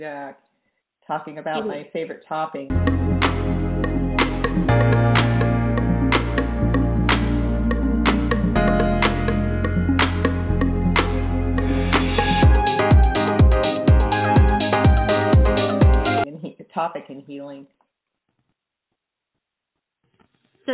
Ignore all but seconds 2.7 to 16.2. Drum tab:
HH |----------------|----------------|----------------|----------------|
CP |----x-------x---|----x-------x---|----x-------x---|----x-------x---|
SD |-r-------r----r-|-rr---r--r----r-|-r-------r----r-|-rr---r--r----r-|
CG |-o-O------o-o--O|----------Oo--o-|-o-O------o-o--O|----------Oo--o-|
BD |----------------|----------------|----------------|----------------|

HH |----------------|xxoxxxoxxxoxxxox|xxoxxxoxxxoxxxox|
CP |----x-------x---|----------------|----------------|
SD |-r-------r----r-|----------------|----------------|
CG |-o-O------o-o--O|----------------|----------------|
BD |----------------|o---o---o---o---|o---o---o---o---|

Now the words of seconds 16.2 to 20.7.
and he, topic in healing. So